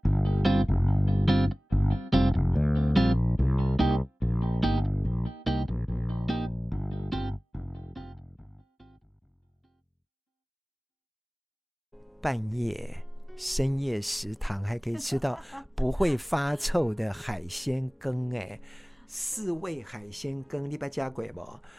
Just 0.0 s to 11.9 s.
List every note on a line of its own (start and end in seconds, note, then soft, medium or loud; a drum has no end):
0.05 0.64 G1 loud
0.45 0.60 G3 medium
0.45 0.61 C4 medium
0.45 0.61 F4 loud
0.68 0.88 F1 medium
0.88 1.47 G1 medium
1.28 1.44 G3 medium
1.28 1.44 C4 medium
1.28 1.44 F4 medium
1.51 muted clean electric guitar stroke soft
1.72 1.92 G1 medium
2.13 2.33 F1 loud
2.13 2.28 G3 medium
2.13 2.28 C4 medium
2.13 2.28 F4 medium
2.34 2.54 F1 medium
2.34 muted clean electric guitar stroke medium
2.56 2.94 D2 loud
2.96 3.36 A#1 medium
2.96 3.11 G3 medium
2.96 3.11 C4 loud
2.96 3.12 F4 loud
3.39 3.77 C2 medium
3.79 4.00 C2 medium
3.79 3.94 A#3 medium
3.79 3.94 D#4 medium
3.79 3.95 G4 loud
4.22 4.61 A#1 medium
4.63 5.02 G1 medium
4.63 4.78 A#3 medium
4.63 4.78 D#4 medium
4.63 4.78 G4 medium
4.85 muted clean electric guitar stroke soft
5.05 5.25 A#1 medium
5.46 5.67 C2 medium
5.46 5.61 A#3 medium
5.46 5.61 D#4 medium
5.46 5.62 G4 medium
5.68 5.87 A#1 medium
5.68 muted clean electric guitar stroke soft
5.88 6.67 A#1 medium
6.29 6.44 A#3 medium
6.29 6.45 D#4 medium
6.29 6.45 G4 loud
6.72 7.11 G1 loud
7.12 7.33 G1 loud
7.12 7.28 C4 medium
7.12 7.28 F4 medium
7.12 7.28 G4 medium
7.54 7.94 F1 loud
7.96 8.35 F1 medium
7.96 8.11 C4 medium
7.96 8.12 F4 medium
7.96 8.12 G4 medium
8.18 muted clean electric guitar stroke soft
8.38 8.59 G1 medium
8.80 9.00 G#1 medium
8.80 8.95 C4 medium
8.80 8.95 F4 medium
8.80 8.95 G4 medium
9.01 9.20 G1 medium
9.01 muted clean electric guitar stroke medium
9.22 10.01 F1 medium
9.64 9.79 C4 medium
9.64 9.79 F4 medium
9.64 9.79 G4 medium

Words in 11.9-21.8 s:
半夜深夜食堂，还可以吃到不会发臭的海鲜羹，哎，四味海鲜羹，你把加鬼不？